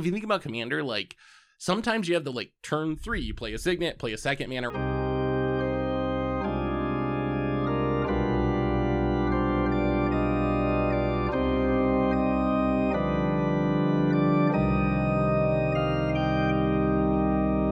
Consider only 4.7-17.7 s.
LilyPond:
<<
  \new Staff \with { instrumentName = "Pipe organ" } { \time 4/4 \key c \minor \tempo 4 = 74 g'4 c''4 aes'4. bes'8 | b'4. c''8 d''8 ees''4 d''8 | c''4 ees''4 b'4. d''8 | ees''4. f''8 g''8 r4. | }
  \new Staff \with { instrumentName = "Pipe organ" } { \clef bass \time 4/4 \key c \minor <c, c c' ees'>2 <c, c aes d' f'>2 | <b,, b, g d' f'>1 | <c, c g c' ees'>2 <d f g d'>2 | <c, c ees g ees'>1 | }
>>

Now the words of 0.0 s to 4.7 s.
If you think about Commander, like sometimes you have the like turn three, you play a signet, play a second mana